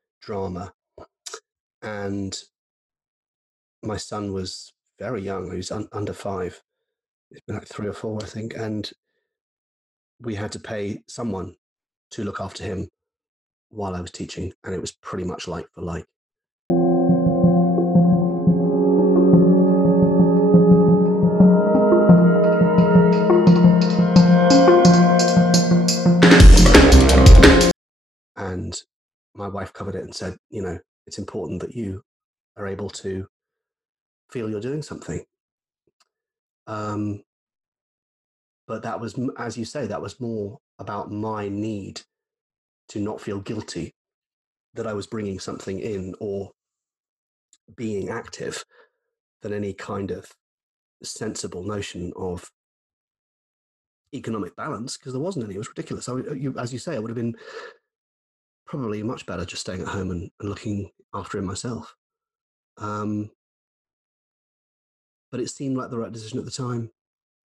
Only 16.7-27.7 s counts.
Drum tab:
CC |----------------|----------------|----------------|----------------|
HH |----------------|----------------|----------------|----------------|
TB |--xx--x---x---xx|--xx--x---x---xx|--xx--x---x---xx|--xx--x---x---xx|
SD |----------------|----------------|----------------|----------------|
BD |----------------|----------------|----------------|----------------|

CC |----------------|----------------|----------------|x---------------|
HH |----------------|----------------|----------------|x-xxx-oxx-xxx-o-|
TB |--xx--x---x---xx|--xx--x---x---xx|--xx--x---x-----|--xx--x---x---x-|
SD |----------------|----------------|--------------oo|---ro----r--o---|
BD |----------------|----------------|----------------|o---------o-----|